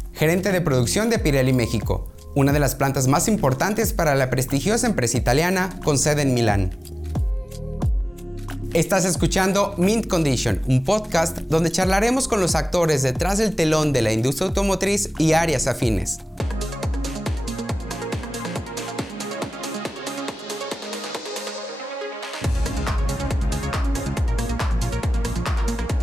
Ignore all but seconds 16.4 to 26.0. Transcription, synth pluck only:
16.51 16.53 G#3 medium
16.62 16.64 G#4 medium
16.72 16.75 C#5 loud
16.83 16.90 C#4 medium
16.94 16.98 C#4 loud
17.05 17.07 C#4 medium
17.15 17.18 G#3 medium
17.26 17.29 F4 medium
17.37 17.40 A#4 loud
17.48 17.54 A#3 medium
17.58 17.63 A#3 loud
17.80 17.83 F3 medium
17.91 17.94 F4 medium
18.02 18.04 A#4 loud
18.12 18.19 A#3 medium
18.23 18.28 A#3 loud
18.34 18.37 A#3 medium
18.45 18.48 F3 medium
18.56 18.58 F4 medium
18.66 18.69 A#4 loud
18.77 18.84 A#3 medium
18.88 18.92 A#3 loud
18.99 19.02 C#4 medium
19.10 19.12 G#3 medium
19.20 19.23 G#4 medium
19.31 19.34 C#5 loud
19.42 19.49 C#4 medium
19.53 19.57 C#4 loud
19.64 19.66 C#4 medium
19.74 19.77 G#3 medium
19.85 19.88 G#4 medium
19.96 19.99 C#5 loud
20.07 20.13 C#4 medium
20.18 20.22 C#4 loud
20.28 20.31 C#4 medium
20.39 20.42 G#3 medium
20.50 20.53 G#4 medium
20.61 20.63 C#5 loud
20.72 20.78 G#3 medium
20.82 20.87 G#3 loud
20.93 20.96 G#3 medium
21.04 21.07 D#3 medium
21.15 21.17 D#4 medium
21.25 21.28 G#4 loud
21.36 21.43 G#3 medium
21.47 21.52 G#3 loud
21.58 21.61 G#3 medium
21.69 21.71 D#3 medium
21.80 21.82 C4 medium
21.90 21.95 C#4 medium
22.01 22.06 G#4 loud
22.12 22.16 G#3 medium
22.23 22.27 G#3 medium
22.34 22.38 D#3 medium
22.44 22.51 C#4 medium
22.55 22.59 C#4 loud
22.66 22.69 C#4 medium
22.77 22.79 G#3 medium
22.88 22.90 G#4 medium
22.98 23.01 C#5 loud
23.09 23.16 C#4 medium
23.20 23.24 C#4 loud
23.31 23.33 C#4 medium
23.41 23.44 G#3 medium
23.52 23.55 G#4 medium
23.63 23.66 C#5 loud
23.74 23.80 C#4 medium
23.85 23.89 C#4 loud
23.95 23.98 C#4 medium
24.06 24.09 G#3 medium
24.17 24.20 F4 medium
24.28 24.30 A#4 loud
24.39 24.45 A#3 medium
24.49 24.54 A#3 loud
24.60 24.63 A#3 medium
24.71 24.74 F3 medium
24.82 24.84 F4 medium
24.93 24.95 A#4 loud
25.03 25.10 A#3 medium
25.14 25.18 A#3 loud
25.25 25.27 A#3 medium
25.36 25.38 F3 medium
25.46 25.49 F4 medium
25.57 25.60 A#4 loud
25.68 25.75 A#3 medium
25.79 25.83 A#3 loud
25.90 25.92 C#4 medium

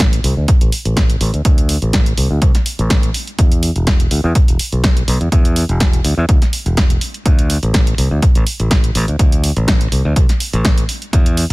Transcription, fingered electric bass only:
0.00 0.19 A1 medium
0.24 0.33 C2 medium
0.37 0.45 D2 medium
0.48 muted fingered electric bass stroke soft
0.61 0.69 A1 medium
0.85 1.15 A1 medium
1.21 1.30 A1 loud
1.34 1.42 D2 medium
1.45 1.76 D2 medium
1.82 2.12 A1 medium
2.18 2.27 C2 medium
2.31 2.38 D2 loud
2.79 3.09 A1 medium
3.39 3.69 E2 medium
3.76 4.06 E1 loud
4.11 4.20 D2 medium
4.24 4.32 E2 loud
4.48 4.56 E1 loud
4.72 5.02 B1 medium
5.08 5.17 B1 medium
5.21 5.29 E2 medium
5.32 5.63 E2 medium
5.69 5.99 E1 loud
6.04 6.14 D2 medium
6.17 6.25 E2 medium
6.66 6.96 E1 medium
7.26 7.56 D2 medium
7.63 7.93 A1 loud
7.98 8.07 C2 medium
8.11 8.19 D2 medium
8.36 8.43 A1 loud
8.60 8.90 A1 medium
8.95 9.04 A1 loud
9.08 9.16 D2 medium
9.57 9.86 A1 loud
9.92 10.01 C2 medium
10.05 10.13 D2 loud
10.53 10.83 A1 medium
11.13 11.44 E2 loud

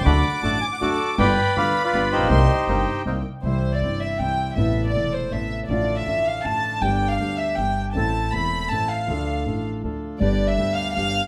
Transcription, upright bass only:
0.01 0.05 C#2 medium
0.06 0.21 D2 loud
0.43 0.59 A1 medium
0.82 0.97 D2 medium
1.18 1.34 G1 medium
1.56 1.71 D2 soft
1.93 2.09 G1 medium
2.17 2.20 A1 soft
2.21 2.24 A#1 medium
2.21 2.29 B1 medium
2.30 2.46 C2 medium
2.67 2.83 G1 soft
3.05 3.22 C2 medium
3.43 3.80 C2 medium
3.81 4.17 G1 soft
4.19 4.55 C2 soft
4.56 4.92 A1 medium
4.94 5.30 E1 soft
5.31 5.67 A1 soft
5.69 6.05 A1 medium
6.07 6.42 A1 soft
6.45 6.80 A1 soft
6.82 7.17 G1 medium
7.19 7.55 D2 soft
7.57 7.93 G1 soft
7.96 8.31 A1 medium
8.33 8.69 E1 soft
8.71 9.07 A1 soft
9.08 9.44 D2 medium
9.46 9.82 A1 soft
9.84 10.19 D2 soft
10.21 10.57 G1 medium
10.59 10.94 D2 soft
10.96 11.27 G1 soft

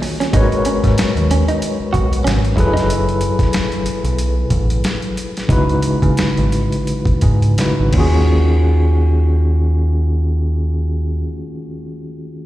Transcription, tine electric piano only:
0.00 0.29 D#3 medium
0.00 0.29 A#3 medium
0.00 0.29 F4 medium
0.00 0.30 F#4 medium
0.00 0.30 G#4 medium
0.00 0.31 C#5 medium
0.33 2.52 G#3 medium
0.33 2.53 F#4 medium
0.33 2.53 A#4 medium
0.33 2.54 B4 medium
0.33 2.54 C#5 medium
2.56 5.11 F#3 medium
2.56 5.12 E4 medium
2.56 5.12 G#4 medium
2.56 5.13 A4 medium
2.56 5.13 B4 medium
5.48 7.54 C#3 medium
5.48 7.54 G#3 medium
5.48 7.54 D#4 medium
5.48 7.55 E4 medium
5.48 7.55 F#4 medium
5.52 7.56 B4 medium
7.58 7.95 C#3 soft
7.58 7.95 G#3 soft
7.58 7.95 D#4 soft
7.58 7.95 E4 soft
7.58 7.95 F#4 soft
7.58 7.96 B4 soft
7.92 11.21 D#3 medium
7.92 11.23 A#3 medium
7.92 11.24 C#4 medium
7.97 11.25 F4 medium
7.97 11.27 F#4 medium
7.97 11.29 G#4 medium

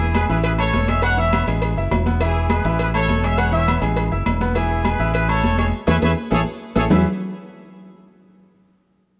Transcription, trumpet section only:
0.00 0.13 E4 medium
0.00 0.13 G#4 loud
0.15 0.22 G#4 medium
0.15 0.22 B4 medium
0.29 0.37 G#4 medium
0.29 0.36 B4 medium
0.44 0.51 G#4 medium
0.44 0.51 B4 loud
0.59 0.86 A4 medium
0.59 0.86 C#5 loud
0.88 1.03 C#5 medium
0.88 1.03 E5 loud
1.04 1.17 C#5 medium
1.04 1.17 F#5 loud
1.19 1.48 C#5 medium
1.19 1.48 E5 loud
2.22 2.49 E4 medium
2.22 2.48 G#4 medium
2.51 2.80 G#4 medium
2.51 2.78 B4 medium
2.80 2.87 G#4 medium
2.80 2.86 B4 loud
2.95 3.22 A4 medium
2.95 3.22 C#5 loud
3.24 3.38 C#5 medium
3.24 3.39 E5 loud
3.38 3.53 C#5 medium
3.38 3.53 F#5 loud
3.52 3.81 C#5 medium
3.52 3.80 E5 loud
4.57 4.84 E4 medium
4.57 4.84 G#4 medium
4.85 5.14 G#4 medium
4.85 5.13 B4 medium
5.14 5.28 G#4 medium
5.14 5.28 B4 loud
5.28 5.59 A4 medium
5.28 5.58 C#5 loud
5.59 5.67 A4 medium
5.59 5.65 C#5 medium
5.88 5.95 B4 loud
5.88 5.95 C#5 loud
5.88 5.95 E5 loud
6.03 6.10 B4 loud
6.03 6.10 C#5 loud
6.03 6.10 E5 loud
6.32 6.39 G#4 loud
6.32 6.39 A4 loud
6.32 6.39 C#5 loud
6.76 6.83 G#4 medium
6.76 6.83 A4 medium
6.76 6.84 C#5 medium
6.91 7.04 E5 medium

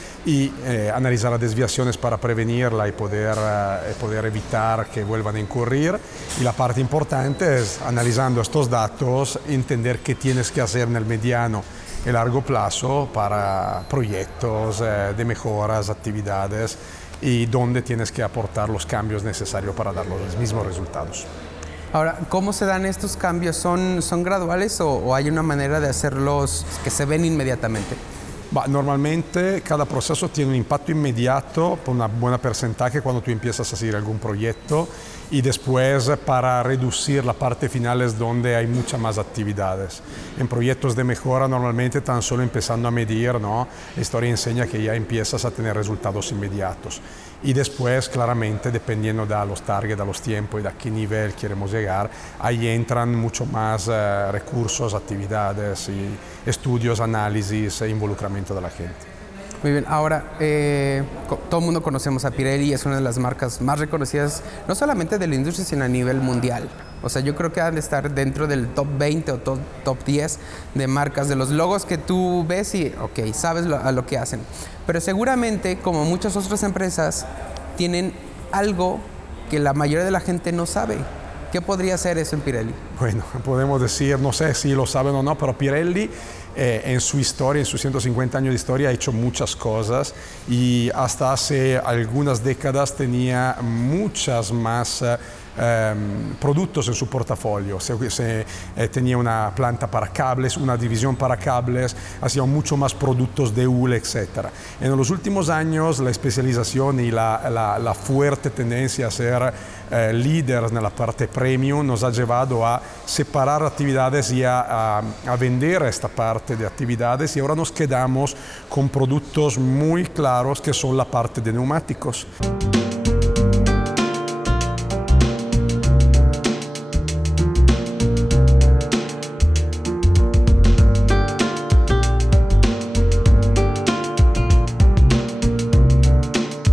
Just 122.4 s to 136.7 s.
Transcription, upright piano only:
122.40 122.73 A#2 medium
122.40 123.65 D3 medium
122.40 124.89 G3 medium
122.74 123.34 A#2 medium
123.07 125.51 A#3 medium
123.36 125.20 A#2 medium
123.67 125.83 D3 medium
124.91 125.84 G3 medium
125.22 125.81 A#2 medium
125.52 125.83 A#3 medium
125.82 127.68 A#2 medium
126.14 128.60 D3 medium
127.39 129.84 F3 medium
127.69 128.30 A#2 medium
128.00 130.46 A#3 medium
128.31 130.17 A#2 medium
128.61 130.78 D3 medium
129.86 130.79 F3 medium
130.18 130.78 A#2 medium
130.47 130.78 A#3 medium
130.79 132.62 A#2 medium
131.10 133.55 D3 medium
132.32 134.79 G3 medium
132.64 133.24 A#2 medium
132.97 135.41 A#3 medium
133.26 135.10 A#2 medium
133.56 135.73 D3 medium
134.80 135.73 G3 medium
135.12 135.71 A#2 medium
135.42 135.73 A#3 medium
135.72 136.73 A#2 medium
136.04 136.73 D3 medium

